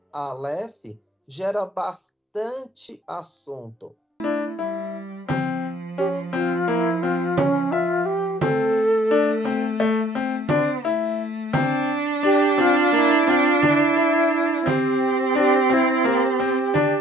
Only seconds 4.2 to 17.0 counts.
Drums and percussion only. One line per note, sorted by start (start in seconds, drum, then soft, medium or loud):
5.30 frame drum medium
6.34 frame drum soft
7.38 frame drum medium
8.41 frame drum medium
9.45 frame drum soft
10.49 frame drum medium
11.54 frame drum medium
12.58 frame drum soft
13.63 frame drum medium
14.67 frame drum medium
15.71 frame drum soft
16.06 frame drum soft
16.41 frame drum soft
16.75 frame drum medium